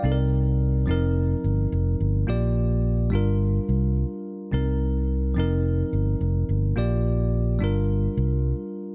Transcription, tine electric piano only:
\new Staff \with { instrumentName = "Tine electric piano" } { \time 4/4 \key f \dorian \tempo 4 = 107 << { d''16 r2. r8. | r1 | r1 | r1 | } \\ { <c c' ees' a' bes'>4. <f c' ees' bes'>2~ <f c' ees' bes'>8 | <bes f' g' d''>4. <g d' f' bes'>2~ <g d' f' bes'>8 | <c c' ees' bes'>4. <f c' ees' bes'>2~ <f c' ees' bes'>8 | <bes f' g' d''>4. <g d' f' bes'>2~ <g d' f' bes'>8 | } >> }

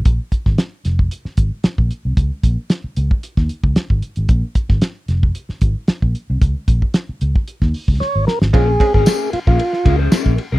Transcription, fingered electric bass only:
\new Staff \with { instrumentName = "Fingered electric bass" } { \clef bass \time 4/4 \key bes \minor \tempo 4 = 113 bes,,16 r8 aes,,16 r8 f,,8 r8 aes,,16 r8 bes,,16 r16 c,16 | des,16 r16 bes,,16 r8. des,16 r8 ees,16 r16 des,16 r16 aes,,16 r16 aes,,16 | bes,,16 r8 aes,,16 r8 f,,8 r8 aes,,16 r8 bes,,16 r16 c,16 | des,16 r16 bes,,16 r8. des,16 r8 ees,16 r16 des,16 r16 aes,,16 r16 aes,,16 |
bes,,8 r16 aes,,16 r8. bes,,16 r8 des,8 r16 bes,,16 r16 c,16 | }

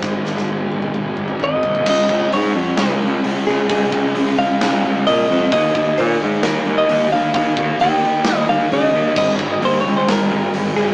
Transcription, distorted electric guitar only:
\new Staff \with { instrumentName = "Distorted electric guitar" } { \clef bass \time 4/4 \key des \major \tempo 4 = 132 <aes, ees aes>1 | <des aes des'>8 <aes des'>8 <des aes des'>8 <des aes des'>8 <des aes des'>8 <des aes des'>8 <des aes des'>8 <aes des'>8 | <des aes des'>8 <aes des'>8 <des aes des'>8 <des aes des'>8 <des aes des'>8 <des aes des'>8 <des aes des'>8 <aes des'>8 | <ees bes ees'>8 <bes ees'>8 <ees bes ees'>8 <ees bes ees'>8 <ees bes ees'>8 <ees bes ees'>8 <ees bes ees'>8 <bes ees'>8 |
<ees bes ees'>8 <bes ees'>8 <ees bes ees'>8 <ees bes ees'>8 <ees bes ees'>8 <ees bes ees'>8 <ees bes ees'>8 <bes ees'>8 | <aes, ees aes>8 <ees aes>8 <aes, ees aes>8 <aes, ees aes>8 <aes, ees aes>8 <aes, ees aes>8 <aes, ees aes>8 <ees aes>8 | }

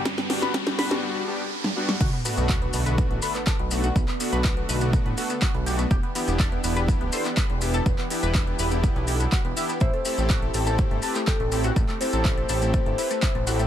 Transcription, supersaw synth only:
\new Staff \with { instrumentName = "Supersaw synth" } { \time 4/4 \key b \phrygian \tempo 4 = 123 r8 <g b d' fis'>4 <g b d' fis'>4 <g b d' g'>8 r8 <g b d' fis'>8 | r8 <a b d' fis'>4 <a b d' fis'>4 <a b d' a'>8 r8 <a b d' fis'>8 | r8 <a b d' fis'>4 <a b d' fis'>4 <a b d' a'>8 r8 <a b d' fis'>8 | r8 <b d' e' g'>4 <b d' e' g'>4 <b d' e' a'>8 r8 <b d' e' g'>8 |
r8 <b d' e' g'>4 <b d' e' g'>4 <b d' e' a'>8 r8 <b d' e' g'>8 | r8 <c' e' g' a'>4 <c' e' g' a'>4 <c' e' g' b'>8 r8 <c' e' g' a'>8 | r8 <c' e' g' a'>4 <c' e' g' a'>4 <c' e' g' b'>8 r8 <c' e' g' a'>8 | }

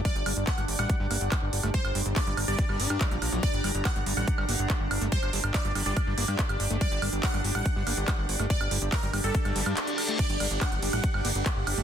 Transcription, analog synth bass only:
\new Staff \with { instrumentName = "Analog synth bass" } { \clef bass \time 4/4 \key g \minor \tempo 4 = 142 r16 g,,16 g,,16 g,,16 r16 g,,16 g,,16 a,,16 r16 g,,16 g,,16 g,,16 r16 g,,16 g,,16 g,,16 | r16 g,,16 g,,16 g,,16 r16 g,,16 g,,16 g,,16 r16 g,,16 g,,16 g,16 r16 bes,,16 bes,,16 bes,,16 | r16 g,,16 g,,16 g,,16 r16 g,,16 g,,16 a,,16 r16 g,,16 g,,16 g,,16 r16 g,,16 g,,16 g,,16 | r16 g,,16 g,,16 g,,16 r16 g,,16 g,,16 g,,16 r16 g,,16 g,,16 g,16 r16 g,,16 g,,16 g,,16 |
r16 g,,16 g,,16 g,,16 r16 g,,16 g,,16 a,,16 r16 g,,16 g,,16 g,,16 r16 g,,16 g,,16 g,,16 | r16 g,,16 g,,16 g,,16 r16 g,,16 g,,16 g,,16 r16 g,,16 g,,16 g,16 r4 | r16 g,,16 g,,16 g,,16 r16 g,,16 g,,16 a,,16 r16 g,,16 g,,16 g,,16 r16 g,,16 g,,16 g,,16 | }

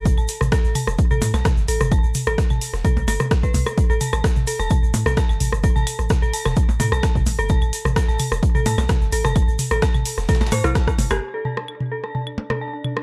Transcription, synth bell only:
\new Staff \with { instrumentName = "Synth bell" } { \time 4/4 \key d \mixolydian \tempo 4 = 129 r16 a''16 r8 a'16 r16 a''16 r8 a'16 r16 a''16 r8 a'16 r16 | a''16 r8 a'16 r16 a''16 r8 a'16 r16 a'16 r8 b'16 r16 a'16 | r16 a'16 a''16 a''16 r8 a'16 a''16 a''16 r8 a'16 a''16 a''16 r8 | a'16 a''16 a''16 r8 a'16 a''16 a''16 r8 a'16 a''16 a''16 r8 a'16 |
a''16 a''16 r8 a'16 a''16 a''16 r8 a'16 a''16 a''16 r8 a'16 a''16 | a''16 r8 a'16 a''16 a''16 r8 a'16 a''16 c''16 e'16 a''16 a''16 r16 g'16 | r16 a'16 a''16 a''16 r8 a'16 a''16 a''16 r8 a'16 a''16 a''16 r8 | }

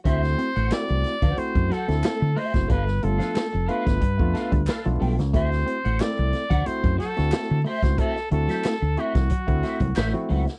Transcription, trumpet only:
\new Staff \with { instrumentName = "Trumpet" } { \time 4/4 \key d \mixolydian \tempo 4 = 91 c''4 d''4 c''8 a'4 c''8 | b'8 a'4 b'2 r8 | c''4 d''4 c''8 a'4 c''8 | a'8 a'4 fis'2 r8 | }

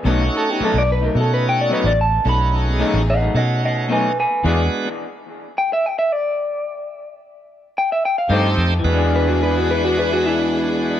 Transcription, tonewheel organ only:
\new Staff \with { instrumentName = "Tonewheel organ" } { \time 4/4 \key e \mixolydian \tempo 4 = 109 <a cis' dis' fis'>4. r8 <a cis' dis' fis'>4. r8 | <a cis' dis' fis'>4. r8 <a cis' dis' fis'>4. r8 | <gis b d' fis'>4 r2. | r2. <a c' ees' g'>4 |
<gis b d' fis'>1 | }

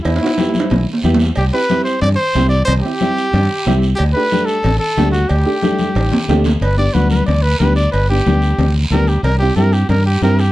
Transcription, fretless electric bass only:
\new Staff \with { instrumentName = "Fretless electric bass" } { \clef bass \time 4/4 \key g \major \tempo 4 = 183 e,8 r4. b,,8 r8 e,4 | c,8 r4. g,8 r8 c,4 | c,8 r4. g,8 r8 c,4 | d,8 r4. a,,8 r8 d,4 |
d,8 r4. a,,8 r8 d,4 | g,,4 d,4 d,4 d,4 | g,,4 d,4 d,4 d,4 | c,4 g,4 g,4 g,4 | }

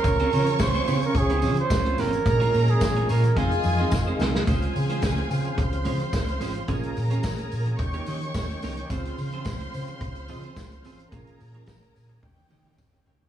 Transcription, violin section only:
\new Staff \with { instrumentName = "Violin section" } { \time 4/4 \key des \lydian \tempo 4 = 108 <des' des'''>2.~ <des' des'''>8 r8 | <bes' bes''>4. r8 <aes' aes''>4. r8 | <aes' aes''>2 <c'' c'''>2 | <bes' bes''>2 <des'' des'''>2 |
<c'' c'''>1 | <bes' bes''>2 <g' g''>2 | }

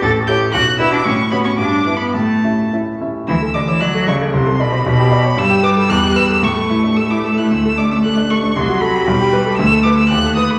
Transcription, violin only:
\new Staff \with { instrumentName = "Violin" } { \time 2/4 \key d \major \tempo 4 = 114 a'''8 g'''8 fis'''8 e'''16 d'''16 | cis'''8 b''16 cis'''16 \tuplet 3/2 { d'''4 b''8 } | a''4 r4 | e'''8 d'''16 e'''16 fis'''8 cis'''8 |
c'''8 b''8 b''4 | e'''8 d'''16 e'''16 fis'''8 e'''8 | cis'''4 e'''16 d'''16 e'''16 fis'''16 | e'''8 d'''16 e'''16 fis'''8 cis'''8 |
c'''8 b''8 b''4 | \key b \dorian e'''8 d'''16 e'''16 fis'''8 dis'''16 b''16 | }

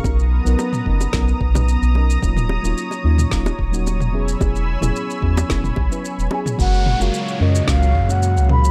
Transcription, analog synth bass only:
\new Staff \with { instrumentName = "Analog synth bass" } { \clef bass \time 4/4 \key fis \major \tempo 4 = 110 b,,8. b,,16 r8 fis,,8 b,,8 b,,8. b,,8. | dis,,8. dis,,16 r8 dis,8 dis,,8 dis,,8. e,,8. | e,,8. e,,16 r8 e,8 e,,8 b,,16 r8 e,,16 r8 | fis,,8. fis,,16 r8 fis,8 cis,8 fis,8. cis,8. | }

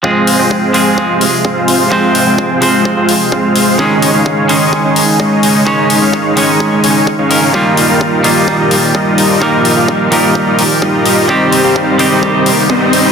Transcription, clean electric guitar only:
\new Staff \with { instrumentName = "Clean electric guitar" } { \time 4/4 \key f \minor \tempo 4 = 128 <f aes c' aes'>4. <f aes c' aes'>2~ <f aes c' aes'>8 | <f aes c' c''>4. <f aes c' c''>2~ <f aes c' c''>8 | <ees aes des' aes'>4. <ees aes des' aes'>2~ <ees aes des' aes'>8 | <ees aes des' des''>4. <ees aes des' des''>2 <ees aes des' bes'>8 |
<ees g bes f'>4. <ees g bes f'>2~ <ees g bes f'>8 | <ees g bes bes'>4. <ees g bes bes'>2~ <ees g bes bes'>8 | <ees g c' g'>4. <ees g c' g'>2~ <ees g c' g'>8 | }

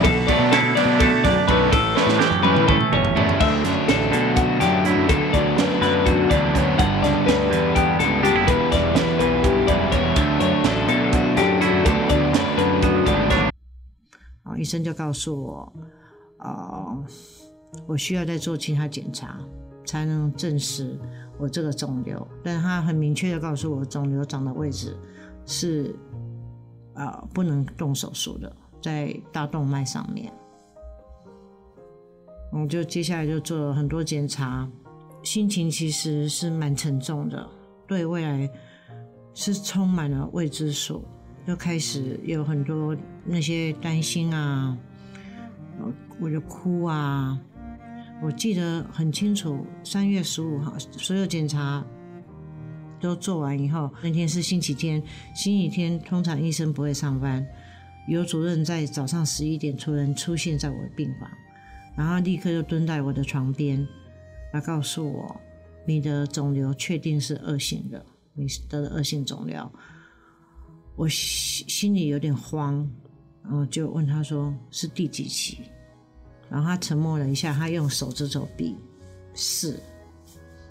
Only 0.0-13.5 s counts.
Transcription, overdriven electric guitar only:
\new Staff \with { instrumentName = "Overdriven electric guitar" } { \time 7/8 \key d \major \tempo 4 = 124 r8 <b, fis b d'>8 r8 <b, fis b d'>8 r4 <b, fis b d'>8 | r8 <e g cis' e'>8 r8 <e g cis' e'>8 r4 <e g cis' e'>8 | <d fis a d'>8 <fis a d'>8 <d fis a d'>4. <fis a d'>8 <d fis a d'>8 | <d fis b d'>8 <fis b d'>8 <d fis b d'>4. <fis b d'>8 <d fis b d'>8 |
<g, d g b d'>8 <g b d'>8 <g, d g b d'>4. <g b d'>8 <d g b d'>8 | <e g b e'>8 <g b e'>8 <e g b e'>4. <g b e'>8 <e g b e'>8 | <d fis a d'>8 <fis a d'>8 <d fis a d'>4. <fis a d'>8 <d fis a d'>8 | <d fis b d'>8 <fis b d'>8 <d fis b d'>4. <fis b d'>8 <d fis b d'>8 | }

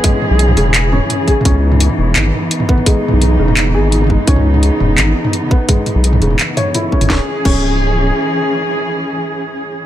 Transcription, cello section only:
\new Staff \with { instrumentName = "Cello section" } { \time 4/4 \key cis \minor \tempo 4 = 170 << { <cis' gis'>1 | <b dis'>1~ | <b dis'>1~ | <b dis'>1~ |
<b dis'>1 | <e cis' gis'>1~ | <e cis' gis'>1 | } \\ { e1~ | e1~ | e1~ | e1~ |
e1 | r1 | r1 | } >> }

